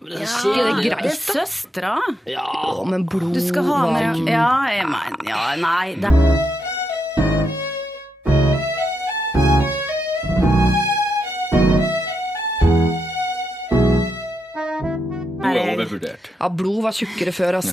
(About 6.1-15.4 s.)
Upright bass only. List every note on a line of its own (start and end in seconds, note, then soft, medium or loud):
6.10 6.31 C#2 medium
7.17 7.40 G#1 medium
8.27 8.49 C#2 medium
9.34 9.57 C#2 loud
10.23 10.29 G#1 medium
10.30 10.36 A1 medium
10.37 10.43 A#1 medium
10.43 10.66 B1 medium
11.53 11.75 F#1 medium
12.61 12.84 E2 medium
13.72 13.95 B1 medium
14.82 15.43 E2 soft